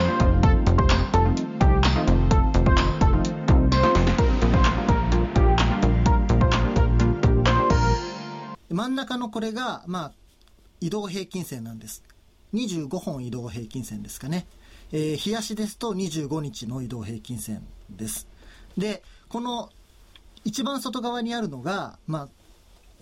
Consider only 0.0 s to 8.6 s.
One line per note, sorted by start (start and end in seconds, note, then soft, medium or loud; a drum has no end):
0.00 0.17 D3 medium
0.00 0.17 G3 medium
0.00 0.17 A#3 medium
0.00 4.14 F4 medium
0.00 0.30 C5 medium
0.08 0.18 F3 medium
0.08 0.20 G3 medium
0.08 0.20 A#3 medium
0.08 0.20 D4 medium
0.08 0.19 F4 medium
0.19 0.55 F1 loud
0.19 4.14 D#3 medium
0.19 0.67 F3 medium
0.19 0.67 A3 medium
0.19 4.14 A3 medium
0.19 0.67 C4 medium
0.19 4.14 C4 medium
0.19 0.67 D#4 medium
0.19 0.67 F4 loud
0.19 kick medium
0.19 closed hi-hat medium
0.43 0.52 A4 loud
0.43 kick loud
0.43 closed hi-hat loud
0.67 1.02 F1 loud
0.67 closed hi-hat medium
0.78 1.01 F3 medium
0.78 1.01 A3 medium
0.78 1.01 C4 medium
0.78 1.01 D#4 medium
0.78 1.02 G4 medium
0.78 0.96 C5 medium
0.78 kick loud
0.90 snare medium
0.90 clap loud
0.90 closed hi-hat loud
0.90 tambourine medium
1.14 1.31 F1 loud
1.14 1.22 A4 medium
1.14 closed hi-hat medium
1.25 1.42 F3 medium
1.25 1.43 A3 medium
1.25 1.43 C4 medium
1.25 1.43 D#4 medium
1.25 1.43 F4 medium
1.37 closed hi-hat medium
1.60 1.96 C2 loud
1.60 1.78 F3 medium
1.60 1.78 A3 medium
1.60 1.78 C4 medium
1.60 1.78 D#4 medium
1.60 1.78 G4 medium
1.60 kick loud
1.60 closed hi-hat loud
1.84 snare loud
1.84 clap loud
1.84 closed hi-hat medium
1.84 tambourine medium
1.95 2.13 F3 loud
1.95 2.13 A3 medium
1.95 2.13 C4 medium
1.95 2.13 D#4 medium
1.95 2.13 F4 loud
2.07 2.42 F1 loud
2.07 closed hi-hat medium
2.31 2.48 F3 medium
2.31 2.48 A3 medium
2.31 2.48 C4 medium
2.31 2.48 D#4 medium
2.31 2.48 F4 medium
2.31 2.40 A4 loud
2.31 kick loud
2.31 closed hi-hat loud
2.54 2.89 F1 loud
2.54 closed hi-hat medium
2.66 2.89 F3 medium
2.66 2.89 A3 medium
2.66 2.89 C4 medium
2.66 2.89 D#4 medium
2.66 2.89 F4 medium
2.66 2.84 C5 medium
2.66 kick loud
2.78 snare medium
2.78 clap loud
2.78 closed hi-hat loud
2.78 tambourine medium
3.01 3.19 F1 medium
3.01 3.10 A4 medium
3.01 kick loud
3.01 closed hi-hat medium
3.13 3.30 F3 medium
3.13 3.30 A3 medium
3.13 3.30 C4 medium
3.13 3.30 D#4 medium
3.13 3.30 F4 medium
3.25 closed hi-hat medium
3.48 3.83 C2 loud
3.48 3.65 F3 medium
3.48 3.65 A3 medium
3.48 3.65 C4 medium
3.48 3.65 D#4 medium
3.48 3.65 F4 loud
3.48 kick loud
3.48 closed hi-hat medium
3.72 4.05 C5 medium
3.72 snare medium
3.72 closed hi-hat medium
3.72 tambourine medium
3.83 4.00 F3 medium
3.83 4.00 A3 medium
3.83 4.01 C4 medium
3.83 4.01 D#4 medium
3.83 4.01 F4 medium
3.83 snare medium
3.95 4.13 F1 loud
3.95 snare loud
3.95 open hi-hat medium
4.07 snare loud
4.18 7.67 D3 medium
4.18 4.35 G3 medium
4.18 7.67 G3 medium
4.18 4.36 A#3 medium
4.18 6.04 A#3 medium
4.18 4.36 D4 medium
4.18 4.36 F4 medium
4.18 7.67 F4 medium
4.18 4.27 A#4 loud
4.18 kick loud
4.18 closed hi-hat medium
4.18 downlifter medium
4.42 4.77 A#1 medium
4.42 closed hi-hat medium
4.53 4.65 G3 medium
4.53 4.65 A#3 medium
4.53 4.65 D4 medium
4.53 4.65 F4 medium
4.53 4.71 C5 medium
4.53 kick loud
4.65 snare medium
4.65 clap loud
4.65 closed hi-hat medium
4.77 4.94 G3 medium
4.77 4.94 A#3 medium
4.77 4.94 D4 medium
4.77 4.94 F4 medium
4.88 5.24 A#1 medium
4.88 4.97 A#4 medium
4.88 kick medium
4.88 closed hi-hat medium
5.12 5.23 G3 medium
5.12 5.23 A#3 medium
5.12 5.24 D4 medium
5.12 5.24 F4 loud
5.12 closed hi-hat medium
5.35 5.71 A#1 medium
5.35 5.53 G3 medium
5.35 5.53 A#3 medium
5.35 5.53 D4 medium
5.35 5.53 F4 medium
5.35 5.53 G4 medium
5.35 kick medium
5.35 closed hi-hat medium
5.59 snare loud
5.59 clap loud
5.59 closed hi-hat medium
5.70 5.88 G3 medium
5.70 5.88 A#3 medium
5.70 5.88 D4 medium
5.70 5.88 F4 loud
5.82 6.18 A#1 medium
5.82 closed hi-hat medium
6.06 6.23 G3 medium
6.06 7.68 A3 medium
6.06 6.23 A#3 medium
6.06 6.23 D4 medium
6.06 6.23 F4 medium
6.06 6.15 A#4 loud
6.06 kick loud
6.06 closed hi-hat loud
6.29 6.64 A#1 medium
6.29 closed hi-hat medium
6.41 6.52 G3 medium
6.41 6.52 A#3 medium
6.41 6.52 D4 medium
6.41 6.53 F4 medium
6.41 6.58 C5 medium
6.41 kick loud
6.53 snare medium
6.53 clap loud
6.53 closed hi-hat loud
6.64 6.82 G3 medium
6.64 6.82 A#3 medium
6.64 6.82 D4 medium
6.64 6.82 F4 medium
6.76 7.11 A#1 medium
6.76 6.85 A#4 medium
6.76 kick medium
6.76 closed hi-hat medium
6.99 7.11 G3 medium
6.99 7.11 A#3 medium
6.99 7.11 D4 medium
6.99 7.11 F4 loud
6.99 closed hi-hat medium
7.23 7.58 A#1 loud
7.23 7.40 G3 medium
7.23 7.40 A#3 medium
7.23 7.40 D4 medium
7.23 7.40 G4 loud
7.23 kick medium
7.23 closed hi-hat medium
7.46 7.69 C5 medium
7.46 snare loud
7.46 clap loud
7.46 closed hi-hat medium
7.58 7.69 G3 medium
7.58 7.69 A#3 medium
7.58 7.69 D4 medium
7.58 7.70 G4 medium
7.70 7.92 A#1 loud
7.70 7.92 G3 medium
7.70 7.92 A#3 medium
7.70 7.92 D4 medium
7.70 7.92 F4 medium
7.70 7.92 A#4 medium
7.70 kick loud
7.70 crash medium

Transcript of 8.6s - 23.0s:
真ん中のこれが、まあ、移動平均線なんです。25本移動平均線ですかね。えー、日足ですと25日の移動平均線です。で、この一番外側にあるのが、まあ、